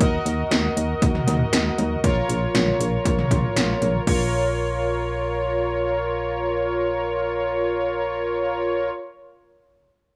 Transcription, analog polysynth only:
0.00 F#4 A#4 D#5
2.04 F4 A#4 C#5
4.07 F4 A#4 C#5

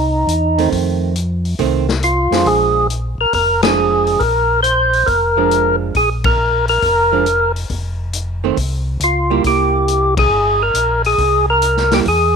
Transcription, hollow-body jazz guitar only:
0.58 D#3 A3 C4
1.59 D#3 A3 C4
2.32 F3 G#3 D4
3.63 F3 G#3 D4
5.37 F3 G#3 D4
7.12 F3 G#3 D4
8.44 D#3 A3 C4
9.30 G3 A#3 E4
9.46 A#3 E4
11.92 G3 A#3 E4

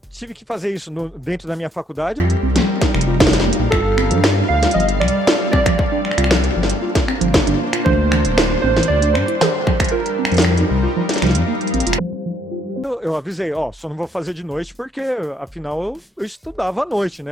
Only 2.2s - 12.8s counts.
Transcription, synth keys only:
3.71 A4
4.48 F5
4.74 D#5
5.00 D5
5.52 D5
7.85 C5
8.62 C5
8.88 D5
9.14 C5
9.91 A#4
11.98 C5
12.76 C5

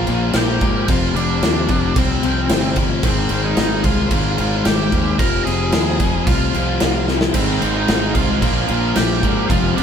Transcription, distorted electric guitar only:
0.07 A#2 F3 A#3
0.34 A#2 F3 A#3
0.61 A#2 F3 A#3
0.88 F2 C3 F3
1.15 F2 C3 F3
1.43 F2 C3 F3
1.70 F2 C3 F3
1.96 F2 C3 F3
2.23 F2 C3 F3
2.50 F2 C3 F3
2.76 F2 C3 F3
3.03 G#2 D#3 G#3
3.30 G#2 D#3 G#3
3.58 G#2 D#3 G#3
3.85 G#2 D#3 G#3
4.12 G#2 D#3 G#3
4.38 G#2 D#3 G#3
4.65 G#2 D#3 G#3
4.93 G#2 D#3 G#3
5.20 F2 C3 F3
5.46 F2 C3 F3
5.73 F2 C3 F3
6.00 F2 C3 F3
6.26 F2 C3 F3
6.54 F2 C3 F3
6.81 F2 C3 F3
7.09 F2 C3 F3
7.35 G#2 D#3 G#3
7.62 G#2 D#3 G#3
7.89 G#2 D#3 G#3
8.16 G#2 D#3 G#3
8.42 A#2 F3 A#3
8.69 A#2 F3 A#3
8.95 A#2 F3 A#3
9.23 A#2 F3 A#3
9.50 F2 C3 F3
9.77 F2 C3 F3

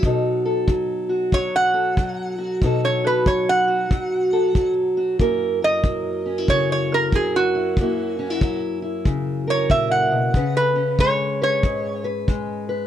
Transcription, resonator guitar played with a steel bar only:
1.34 C#5
1.56 F#5
2.85 C#5
3.07 B4
3.27 C#5
3.49 F#5
5.64 D#5
6.50 C#5
6.72 C#5
6.94 A#4
7.15 G#4
7.36 F#4
9.50 C#5
9.71 E5
9.91 F#5
10.57 B4
11.00 C#5
11.43 C#5

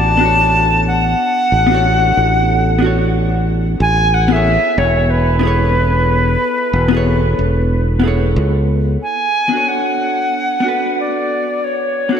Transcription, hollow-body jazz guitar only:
Already playing: B3 D4 F#4 A4 D5
0.17 B3 D4 F#4
0.23 A4 C#5
1.67 B3 D4
1.71 F#4 A4 C#5
2.79 B3 D4 F#4
2.84 A4 C#5
4.28 B3 E4 G#4
4.34 A4 C#5
5.39 B3 E4 G#4
5.45 A4 C#5
6.88 B3 E4
6.93 G#4 A4
6.97 C#5
7.99 B3 E4 G#4
8.05 A4 C#5
9.49 B3 D4
9.53 F#4 A4 C#5
10.60 B3 D4 F#4
10.66 A4 B4
12.09 B3 D4 F#4
12.15 A4

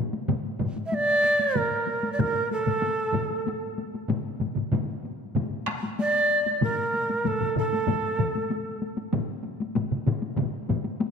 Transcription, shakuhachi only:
0.86 E5
0.94 D5
1.56 A#4
2.13 D5
2.20 A#4
2.52 A4
6.00 D5
6.63 A#4
7.27 A4
7.58 A4

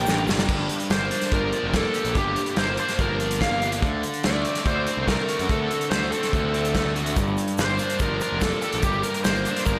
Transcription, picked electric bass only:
0.07 A1
0.28 G1
0.49 G1
0.90 G1
1.32 G1
1.64 F1
2.05 A#1
2.15 G1
2.57 G1
2.99 G1
3.50 G1
3.82 D2
4.24 D2
4.65 D2
4.97 C2
5.39 F#2
5.49 D2
5.91 D2
6.33 D2
6.85 D2
7.17 G1
7.59 G1
8.00 G1
8.32 F1
8.74 A#1
8.83 G1
9.25 G1
9.66 G1

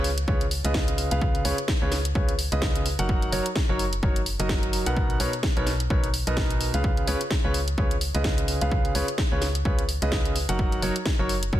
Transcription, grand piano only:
0.28 C#3 F4 G#4 B4 C#5
0.64 C#3 F4 G#4 B4 D#5
1.11 C#3 F4 G#4 B4 F5
1.45 C#3 F4 G#4 B4 C#5
1.82 C#3 F4 G#4 B4 C#5
2.15 C#3 F4 G#4 B4 C#5
2.52 C#3 F4 G#4 B4 D#5
2.99 F#3 D#4 F#4 A#4 F#5
3.32 F#3 D#4 F#4 A#4 C#5
3.69 F#3 D#4 F#4 A#4 C#5
4.03 F#3 D#4 F#4 A#4 C#5
4.40 F#3 D#4 F#4 A#4 D#5
4.86 B2 D#4 A#4 B4 F#5
5.20 B2 D#4 A#4 B4 C#5
5.57 B2 D#4 A#4 B4 C#5
5.90 B2 D#4 A#4 B4 C#5
6.27 B2 D#4 A#4 B4 D#5
6.74 C#3 F4 G#4 B4 F5
7.07 C#3 F4 G#4 B4 C#5
7.44 C#3 F4 G#4 B4 C#5
7.78 C#3 F4 G#4 B4 C#5
8.15 C#3 F4 G#4 B4 D#5
8.61 C#3 F4 G#4 B4 F5
8.95 C#3 F4 G#4 B4 C#5
9.32 C#3 F4 G#4 B4 C#5
9.65 C#3 F4 G#4 B4 C#5
10.02 C#3 F4 G#4 B4 D#5
10.49 F#3 D#4 F#4 A#4 F#5
10.82 F#3 D#4 F#4 A#4 C#5
11.19 F#3 D#4 F#4 A#4 C#5
11.53 F#3 D#4 F#4 A#4 C#5

